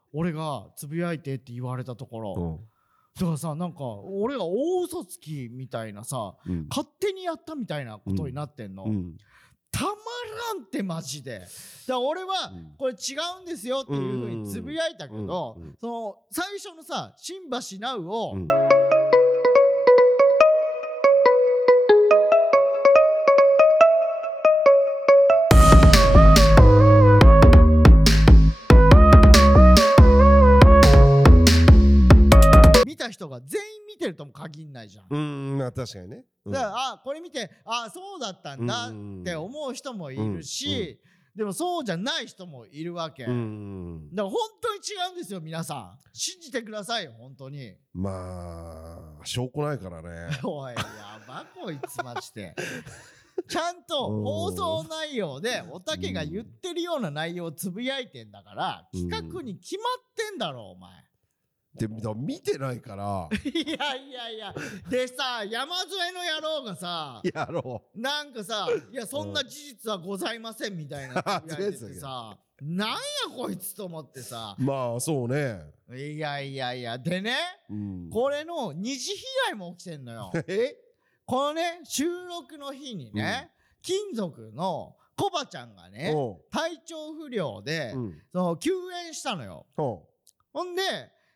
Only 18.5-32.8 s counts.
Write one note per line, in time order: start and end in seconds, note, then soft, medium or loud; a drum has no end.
18.50 18.67 C#3 medium
18.50 18.67 C#4 medium
18.50 18.67 E4 medium
18.50 18.67 G#4 medium
18.50 18.68 E5 medium
18.70 18.90 C#5 loud
18.91 19.11 D#5 medium
19.13 19.43 B4 medium
19.45 19.54 B4 medium
19.55 19.85 C#5 medium
19.87 19.97 B4 medium
19.98 20.17 B4 medium
20.19 20.39 C#5 medium
20.40 21.00 D#5 loud
21.04 21.24 C#5 medium
21.26 21.65 B4 medium
21.68 21.88 B4 medium
21.89 22.09 G#4 medium
22.11 22.30 D#5 loud
22.32 22.51 E5 medium
22.53 22.83 C#5 medium
22.85 22.95 C#5 medium
22.95 23.26 D#5 medium
23.28 23.37 C#5 medium
23.38 23.58 C#5 medium
23.59 23.79 D#5 medium
23.81 24.41 E5 loud
24.45 24.64 D#5 medium
24.66 25.06 C#5 medium
25.08 25.28 C#5 medium
25.30 25.49 E5 medium
25.51 25.71 G#1 loud
25.51 25.91 D#5 loud
25.51 kick loud
25.51 crash medium
25.51 impact medium
25.72 25.93 G#1 loud
25.72 kick loud
25.83 kick loud
25.93 26.14 C#5 medium
25.93 snare loud
26.15 26.56 G#1 loud
26.15 26.35 D#5 medium
26.36 26.56 C#5 medium
26.36 snare loud
26.57 27.19 G#2 loud
26.57 26.78 B4 medium
26.57 kick loud
26.79 26.99 C#5 medium
27.00 27.20 B4 loud
27.21 27.42 G#1 loud
27.21 27.61 C#5 medium
27.21 kick loud
27.42 27.83 D#2 loud
27.42 kick medium
27.53 kick loud
27.85 28.26 G#1 loud
27.85 kick loud
28.06 snare loud
28.28 28.48 G#1 loud
28.28 kick loud
28.70 28.91 G#1 loud
28.70 28.90 B4 medium
28.70 kick loud
28.91 29.12 C#2 loud
28.91 29.31 D#5 loud
28.91 kick loud
29.13 29.54 C#2 loud
29.13 kick medium
29.23 kick loud
29.34 29.54 C#5 medium
29.34 snare medium
29.55 29.76 B1 loud
29.55 29.75 D#5 medium
29.76 29.97 C#5 loud
29.76 snare loud
29.98 30.59 C#2 loud
29.98 30.18 B4 medium
29.98 kick loud
30.19 30.39 C#5 medium
30.40 30.61 B4 medium
30.62 30.82 C#2 loud
30.62 31.02 C#5 loud
30.62 kick loud
30.83 31.24 C#3 loud
30.83 kick loud
30.83 snare loud
30.93 kick loud
31.25 31.66 E2 loud
31.25 kick loud
31.47 snare loud
31.68 32.01 C#2 loud
31.68 kick loud
32.00 32.10 B1 loud
32.10 32.31 C#2 loud
32.10 kick loud
32.32 32.52 G#1 loud
32.32 32.51 C#5 loud
32.32 32.72 D#5 loud
32.32 kick loud
32.32 closed hi-hat medium
32.42 closed hi-hat medium
32.53 32.74 G#1 loud
32.53 32.73 D#5 medium
32.53 kick medium
32.53 closed hi-hat medium
32.64 kick loud
32.64 closed hi-hat medium
32.74 32.83 B4 medium
32.74 32.83 C#5 medium
32.74 snare medium
32.74 closed hi-hat medium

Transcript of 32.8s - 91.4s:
見た人が全員見てるとも限んないじゃん、うんまあ確かにね。うん。だからあこれ見てあそうだったんだって思う人もいるし、でもそうじゃない人もいるわけ、うん。だから本当に違うんですよ皆さん。信じてくださいよ本当に。まあ証拠ないからね。おいやばこいつマジでちゃんと放送内容でおたけが言ってるような内容をつぶやいてんだからうん。企画に決まってんだろお前。でも見てないから。いやいやいや。でさ山添の野郎がさやろなんかさいやそんな事実はございませんみたいなつぶやいててさ なんやこいつと思ってさ。うまあそうね。いやいやいや。でねうん。これの二次被害も起きてんのよ。え？このね収録の日にね、金属のコバちゃんがねおう。体調不良で、うん。その休園したのよ。ほんで